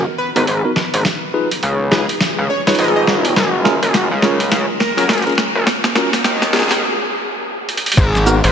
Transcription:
0.18 0.30 B4 medium
0.36 0.46 G#1 loud
0.36 0.42 B3 medium
0.36 0.42 D#4 medium
0.36 0.42 F#4 medium
0.36 0.42 A#4 medium
0.36 0.44 B4 medium
0.36 closed hi-hat medium
0.47 0.63 G#1 loud
0.47 closed hi-hat medium
0.65 0.71 B3 medium
0.65 0.71 D#4 medium
0.65 0.71 F#4 medium
0.65 0.71 A#4 medium
0.76 snare medium
0.94 1.04 G#1 loud
0.94 closed hi-hat medium
1.05 snare medium
1.05 closed hi-hat medium
1.34 1.48 D#4 medium
1.34 1.48 F4 medium
1.34 1.48 G#4 medium
1.34 1.48 B4 medium
1.51 closed hi-hat medium
1.63 2.07 C#2 loud
1.63 closed hi-hat medium
1.91 2.01 D#4 medium
1.91 2.01 F4 medium
1.91 2.07 G#4 medium
1.91 2.01 G#4 medium
1.91 2.01 B4 medium
1.91 snare medium
2.09 closed hi-hat medium
2.21 snare medium
2.21 closed hi-hat medium
2.39 2.48 C#2 loud
2.50 2.61 C#5 medium
2.67 3.35 D#4 medium
2.67 3.35 F4 medium
2.67 3.35 G#4 medium
2.67 3.35 B4 loud
2.67 2.75 C#5 medium
2.67 snare medium
2.67 closed hi-hat medium
2.69 closed hi-hat medium
2.75 closed hi-hat soft
2.79 3.34 G#1 loud
2.79 2.90 D#5 medium
2.79 closed hi-hat medium
2.84 closed hi-hat soft
2.88 closed hi-hat soft
2.96 3.03 D#5 medium
3.07 snare medium
3.25 closed hi-hat medium
3.36 3.80 F#1 medium
3.36 snare medium
3.36 closed hi-hat medium
3.64 3.74 C#4 loud
3.64 3.74 F4 medium
3.64 3.74 G#4 medium
3.64 3.74 A#4 loud
3.64 snare medium
3.83 4.09 F#1 medium
3.83 closed hi-hat medium
3.94 snare medium
3.94 closed hi-hat medium
4.11 4.50 C#2 loud
4.22 4.37 C#4 medium
4.22 4.37 F4 medium
4.22 4.37 G#4 medium
4.22 4.37 A#4 medium
4.22 snare medium
4.40 closed hi-hat medium
4.52 4.66 C#2 medium
4.52 snare medium
4.52 closed hi-hat medium
4.80 4.91 A#4 medium
4.80 snare medium
4.97 5.07 F#2 medium
4.97 5.03 C#4 medium
4.97 5.03 F4 medium
4.97 5.03 G#4 medium
4.97 5.05 A#4 medium
4.97 5.04 A#4 loud
4.97 closed hi-hat medium
5.09 5.24 F#1 loud
5.09 snare medium
5.09 closed hi-hat medium
5.13 closed hi-hat soft
5.18 closed hi-hat soft
5.22 5.32 G#4 medium
5.22 5.32 A#4 medium
5.22 closed hi-hat soft
5.26 5.32 C#4 medium
5.26 5.32 F4 medium
5.26 closed hi-hat soft
5.30 closed hi-hat soft
5.32 closed hi-hat soft
5.35 snare medium
5.35 closed hi-hat soft
5.55 5.65 F#1 loud
5.67 snare medium
5.67 closed hi-hat medium
5.84 snare medium
5.95 6.10 C#4 medium
5.95 6.10 F4 medium
5.95 6.10 F#4 medium
5.95 6.10 A#4 medium
5.95 snare medium
6.13 snare medium
6.13 closed hi-hat medium
6.24 6.68 D#2 loud
6.24 snare loud
6.24 closed hi-hat medium
6.42 snare medium
6.53 6.62 C#4 medium
6.53 6.62 F4 medium
6.53 6.62 F#4 medium
6.53 6.69 G#4 loud
6.53 6.62 A#4 medium
6.53 snare medium
6.56 snare medium
6.59 snare medium
6.62 snare soft
6.68 snare soft
6.71 6.82 D#2 loud
6.71 snare medium
6.71 closed hi-hat medium
7.69 closed hi-hat medium
7.77 closed hi-hat medium
7.86 closed hi-hat medium
7.92 closed hi-hat medium
7.97 8.41 G#1 loud
7.97 kick loud
7.97 closed hi-hat medium
7.97 crash loud
7.97 shaker soft
8.15 snare soft
8.15 shaker soft
8.26 8.35 B3 loud
8.26 8.35 D#4 medium
8.26 8.36 F#4 medium
8.26 8.35 A#4 loud
8.26 shaker medium
8.44 8.51 G#1 medium
8.44 closed hi-hat medium

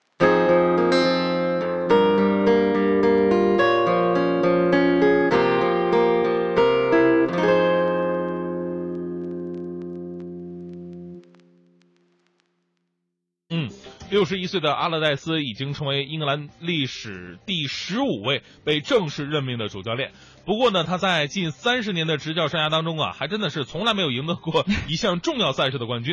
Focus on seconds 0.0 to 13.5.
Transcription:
0.20 1.60 F2 medium
0.20 0.48 F3 soft
0.20 0.77 C4 soft
0.20 1.87 D#4 soft
0.20 1.87 G#4 medium
0.49 1.05 F3 soft
0.77 0.92 A#3 soft
0.92 1.90 C4 soft
1.05 2.17 F3 soft
1.61 1.89 F2 soft
1.90 3.54 G2 medium
1.90 3.59 A#4 medium
2.18 2.73 G3 soft
2.47 3.03 A#3 soft
2.75 3.55 G3 soft
3.03 4.15 A#3 soft
3.31 5.01 F4 soft
3.58 5.28 A#2 medium
3.58 5.28 C#5 medium
3.87 4.42 F3 soft
4.15 4.71 C#4 soft
4.43 5.30 F3 medium
4.73 5.28 C#4 soft
5.02 5.28 G#4 soft
5.31 5.61 C3 medium
5.31 5.60 F3 medium
5.31 5.91 A#3 soft
5.31 6.55 F4 soft
5.31 6.57 G4 medium
5.61 6.23 F3 soft
5.93 6.92 A#3 soft
6.24 6.58 F3 soft
6.57 7.27 C3 medium
6.57 7.23 A#4 medium
6.92 7.24 E4 soft
7.28 11.12 F2 medium
7.33 11.17 F3 soft
7.38 11.22 D#4 soft
7.43 11.27 G#4 soft
7.48 11.32 C5 soft

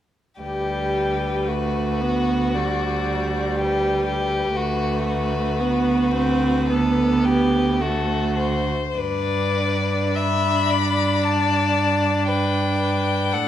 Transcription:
0.40 4.53 D2 soft
0.40 1.49 G3 soft
0.40 1.49 G4 soft
0.40 2.56 B4 soft
1.48 2.03 A3 soft
1.48 3.57 F#4 soft
2.02 2.56 B3 soft
2.55 4.56 G3 soft
2.55 3.58 D5 soft
3.56 4.05 G4 soft
3.56 7.80 B4 soft
4.06 4.58 G4 soft
4.56 8.71 D2 soft
4.56 5.62 A3 soft
4.56 5.07 F#4 soft
5.07 6.67 F#4 soft
5.60 6.14 B3 soft
6.14 6.71 C4 medium
6.70 7.82 B3 soft
6.70 7.26 A4 soft
7.25 7.83 G4 soft
7.81 8.76 A3 soft
7.81 8.76 F#4 soft
7.81 8.38 A4 soft
8.38 8.99 C5 soft
8.97 13.35 G2 soft
8.97 13.47 D4 soft
8.97 10.18 B4 soft
8.97 10.17 D5 soft
10.16 10.71 E5 soft
10.16 11.25 B5 medium
10.70 12.29 D5 soft
11.23 12.28 A5 medium
12.28 12.79 B4 soft
12.28 13.35 G5 medium
12.80 13.34 B4 soft
13.33 13.47 A2 soft
13.33 13.47 A4 soft
13.33 13.47 F#5 medium

